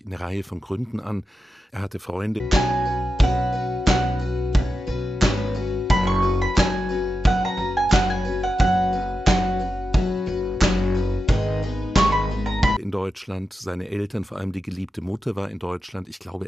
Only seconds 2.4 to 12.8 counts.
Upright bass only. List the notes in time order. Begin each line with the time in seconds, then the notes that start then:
2.52 B1
3.20 B1
3.87 B1
4.88 B1
5.22 G#1
5.90 F#1
6.58 F#1
7.57 F#1
7.92 F#1
8.60 F#1
9.27 F#1
10.27 F#1
10.61 F#1
11.29 G#1
11.96 G#1